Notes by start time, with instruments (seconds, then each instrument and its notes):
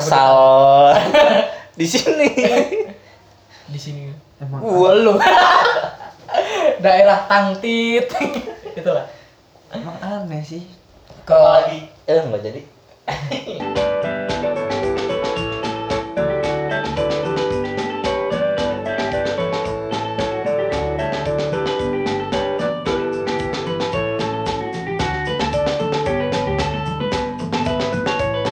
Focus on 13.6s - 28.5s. Already playing: upright bass G1, nylon-string guitar G2 D4, alto saxophone D3, clean electric guitar G4 B4
13.62 nylon-string guitar B3, clean electric guitar A4
13.75 alto saxophone G3, clean electric guitar B4 D5, kick, snare, high conga, low agogo, maracas
14.02 upright bass G1, nylon-string guitar G3 G4, alto saxophone G3, clean electric guitar B4 E5, muted clean electric guitar stroke, low conga, maracas
14.29 upright bass G1, nylon-string guitar G2 E4, muted clean electric guitar stroke, kick, snare, low agogo, maracas
14.43 alto saxophone F#3, clean electric guitar A4 B4 D5
14.56 alto saxophone E3, nylon-string guitar B3, clean electric guitar A4 C#5, maracas
14.69 upright bass G1, clean electric guitar G4, snare, low agogo
14.82 alto saxophone E3, nylon-string guitar E4, clean electric guitar G4 B4, kick, maracas
14.96 clean electric guitar A4, snare
15.09 alto saxophone E3, nylon-string guitar E3 G4, clean electric guitar A4 B4 C#5, low conga, maracas
15.22 snare, low agogo
15.36 upright bass A1, nylon-string guitar A2 E4, clean electric guitar C#5, kick, low conga, maracas
15.51 snare
15.63 upright bass A1, nylon-string guitar A3, clean electric guitar A4, snare, high conga, low agogo, maracas
15.76 clean electric guitar A4
15.89 alto saxophone E3, nylon-string guitar E4, clean electric guitar A4 C#5, kick, snare, high conga, low agogo, maracas
16.16 upright bass C#2, nylon-string guitar E3 A4, alto saxophone F#3, clean electric guitar A4 D5, high conga, low conga, maracas
16.30 clean electric guitar G4
16.43 upright bass D2, nylon-string guitar D3 E4, clean electric guitar F#4, kick, snare, low agogo, maracas
16.69 alto saxophone G3, nylon-string guitar A3, clean electric guitar A4 C#5 E5, maracas
16.83 upright bass D2, snare, high conga, low agogo
16.96 alto saxophone F#3, nylon-string guitar E4, clean electric guitar A4 B4 D5, kick, maracas
17.10 snare
17.23 alto saxophone D3, nylon-string guitar F#3 F#4, clean electric guitar G4 A4 B4, low conga, maracas
17.36 clean electric guitar B4, snare, low agogo
17.50 upright bass G1, nylon-string guitar G2 D4, kick, maracas
17.64 clean electric guitar G4, snare
17.77 upright bass G1, nylon-string guitar B3, snare, high conga, low agogo, maracas
17.90 clean electric guitar A4
18.04 alto saxophone G3, nylon-string guitar D4, clean electric guitar G4 B4 C#5, kick, snare, high conga, low agogo, maracas
18.30 upright bass G1, nylon-string guitar G3 G4, alto saxophone G3, clean electric guitar B4 D5, snare, high conga, low conga, maracas
18.57 upright bass G1, nylon-string guitar G2 E4, clean electric guitar B4, kick, snare, low agogo, maracas
18.69 alto saxophone F#3, clean electric guitar A4 C#5
18.85 alto saxophone G3, nylon-string guitar B3, clean electric guitar C#5 E5, maracas
18.98 upright bass G1, clean electric guitar G4, snare, high conga, low agogo
19.11 alto saxophone G3, nylon-string guitar E4, clean electric guitar B4 D5, kick, maracas
19.25 clean electric guitar A4, snare
19.38 nylon-string guitar E3 G4, alto saxophone E3, clean electric guitar A4 B4 C#5, low conga, maracas
19.52 snare, low agogo
19.64 upright bass A1, nylon-string guitar A2 E3 A3 E4 A4, muted clean electric guitar stroke, kick, maracas
19.91 upright bass A1, nylon-string guitar A3, clean electric guitar A4, snare, high conga, low agogo, maracas
20.05 clean electric guitar A4
20.18 alto saxophone E3, nylon-string guitar E4, clean electric guitar A4 C#5, kick, snare, high conga, low agogo, maracas
20.32 clean electric guitar F#4
20.45 upright bass A1, nylon-string guitar E3 A4, alto saxophone F#3, clean electric guitar A4 D5, high conga, maracas
20.59 clean electric guitar G4
20.71 upright bass D2, nylon-string guitar D3 C#4, clean electric guitar F#4, kick, snare, low agogo, maracas
20.86 nylon-string guitar E4
20.99 alto saxophone G3, nylon-string guitar A3, clean electric guitar A4 C#5 E5, maracas
21.12 upright bass D2, snare, low agogo
21.26 alto saxophone F#3, nylon-string guitar E4, clean electric guitar A4 D5, kick, maracas
21.38 snare
21.52 alto saxophone D3, nylon-string guitar F#3 F#4, clean electric guitar G4 A4 B4, low conga, maracas
21.66 clean electric guitar B4, snare, low agogo
21.79 upright bass G1, nylon-string guitar G2 D4, kick, maracas
21.93 clean electric guitar G4
22.06 upright bass G1, nylon-string guitar B3, snare, high conga, low agogo, maracas
22.20 clean electric guitar A4
22.32 alto saxophone G3, nylon-string guitar D4, clean electric guitar G4 B4 C#5, kick, snare, high conga, low agogo, maracas
22.59 upright bass G1, alto saxophone F#3, nylon-string guitar G3 G4, clean electric guitar B4 D5, snare, high conga, low conga, maracas
22.85 upright bass G1, nylon-string guitar G2 E3 B3 E4 G4, alto saxophone E3, clean electric guitar G4 B4, kick, snare, low agogo, maracas
23.00 clean electric guitar A4
23.13 nylon-string guitar B3, maracas
23.26 upright bass G1, clean electric guitar G4, snare, high conga, low agogo
23.39 nylon-string guitar F#2, kick, maracas
23.53 clean electric guitar A4, snare
23.66 nylon-string guitar G2, clean electric guitar B4, low conga, maracas
23.80 snare, low agogo
23.92 upright bass A1, nylon-string guitar A2 E4, alto saxophone E3, clean electric guitar A4 C#5, kick, low conga, maracas
24.19 upright bass A1, nylon-string guitar C#4, clean electric guitar A4, snare, high conga, low conga, low agogo, maracas
24.33 clean electric guitar A4
24.46 kick, snare, low agogo, maracas
24.61 clean electric guitar F#4, high conga
24.73 upright bass A1, nylon-string guitar E3 A4, snare, low conga, maracas
24.87 clean electric guitar G4, low conga
24.99 upright bass D2, nylon-string guitar D3, clean electric guitar F#4, kick, snare, low agogo, maracas
25.13 snare
25.25 nylon-string guitar A3, clean electric guitar B4, low conga, maracas
25.39 upright bass D2, clean electric guitar A4, snare, high conga, low agogo
25.53 clean electric guitar D5, kick, maracas
25.66 snare
25.78 upright bass D2, nylon-string guitar F#3, clean electric guitar A4, high conga, low conga, maracas
25.92 snare, low agogo
26.05 upright bass G1, nylon-string guitar G2, clean electric guitar G4 C#5, kick, maracas
26.20 clean electric guitar B4
26.32 upright bass G1, nylon-string guitar B3, snare, low conga, low agogo, maracas
26.45 upright bass D2, clean electric guitar G4, high conga
26.58 clean electric guitar A4, kick, snare, low agogo, maracas
26.74 clean electric guitar A4, high conga
26.86 nylon-string guitar G3, low conga, maracas
27.00 clean electric guitar B4, high conga
27.12 upright bass G1, nylon-string guitar G2, kick, snare, low agogo, maracas
27.39 nylon-string guitar A3, muted clean electric guitar stroke, low conga, maracas
27.52 upright bass G1, nylon-string guitar B3, clean electric guitar A4, snare, high conga, low agogo
27.65 clean electric guitar B4 E5, kick, maracas
27.80 snare
27.92 upright bass G1, nylon-string guitar E3, clean electric guitar B4, high conga, low conga, maracas
28.06 clean electric guitar C#5, snare, low agogo
28.19 upright bass A1, nylon-string guitar A2, clean electric guitar C#5, kick, maracas
28.34 clean electric guitar B4
28.45 upright bass A1, nylon-string guitar C#4, clean electric guitar A4, snare, low conga, low agogo, maracas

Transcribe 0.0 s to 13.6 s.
Asal di sini. di sini Emang Wah lu daerah Tangtit itulah emang aneh sih. ke Eh, enggak jadi.